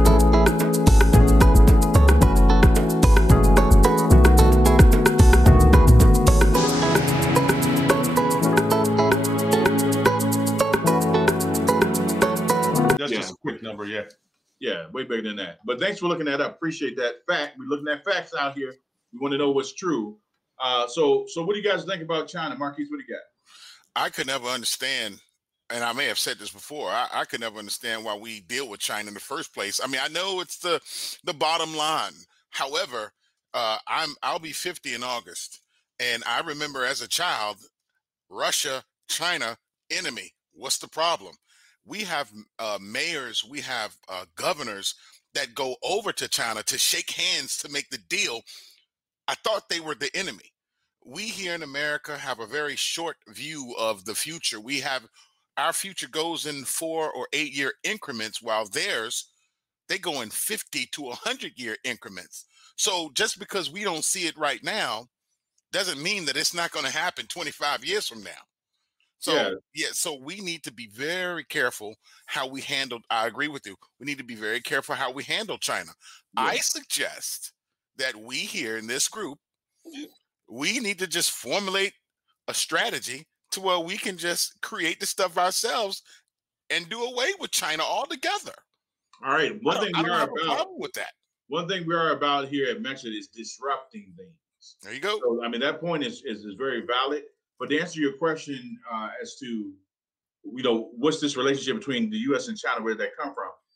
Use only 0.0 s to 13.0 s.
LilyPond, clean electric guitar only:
\new Staff \with { instrumentName = "Clean electric guitar" } { \time 4/4 \key fis \dorian \tempo 4 = 111 <e' a'>16 r16 <e' gis'>16 r8. <fis' a'>16 r8. <gis' b'>16 r8. <a' cis''>16 r16 | <fis' b'>16 r16 <fis' a'>16 r8. <gis' b'>16 r8. <a' cis''>16 r16 <fis' b'>8 r8 | <fis' a'>16 r16 <e' gis'>16 r8. <fis' a'>16 r8. <gis' b'>16 r8. <a' cis''>16 r16 | <gis' b'>16 r16 <e' gis'>16 r8. <gis' b'>16 r8. <a' cis''>16 r16 <gis' b'>8 r8 |
<e' a'>16 r16 <e' gis'>16 r8. <fis' a'>16 r8. <gis' b'>16 r8. <a' cis''>16 r16 | <fis' b'>16 r16 <fis' a'>16 r8. <gis' b'>16 r8. <a' cis''>16 r16 <fis' b'>8 r8 | }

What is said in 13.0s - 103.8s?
That's yeah. just a quick number, yeah. Yeah, way bigger than that. But thanks for looking that up. Appreciate that fact. We're looking at facts out here. We want to know what's true. Uh, so, so what do you guys think about China, Marquise? What do you got? I could never understand and I may have said this before. I, I, could never understand why we deal with China in the first place. I mean, I know it's the the bottom line. However, uh, I'm I'll be 50 in August, and I remember as a child, Russia, China, enemy. What's the problem? We have uh, mayors, we have uh, governors that go over to China to shake hands to make the deal. I thought they were the enemy. We here in America have a very short view of the future. We have our future goes in four or eight year increments, while theirs they go in 50 to 100 year increments. So just because we don't see it right now doesn't mean that it's not going to happen 25 years from now. So yeah. yeah. so we need to be very careful how we handle. I agree with you. We need to be very careful how we handle China. Yeah. I suggest that we here in this group, mm-hmm. we need to just formulate a strategy to where we can just create the stuff ourselves and do away with China altogether. All right. One thing we are about with that. One thing we are about here at Mention is disrupting things. There you go. So, I mean, that point is, is, is very valid. But to answer your question uh, as to, you know, what's this relationship between the U.S. and China? Where did that come from?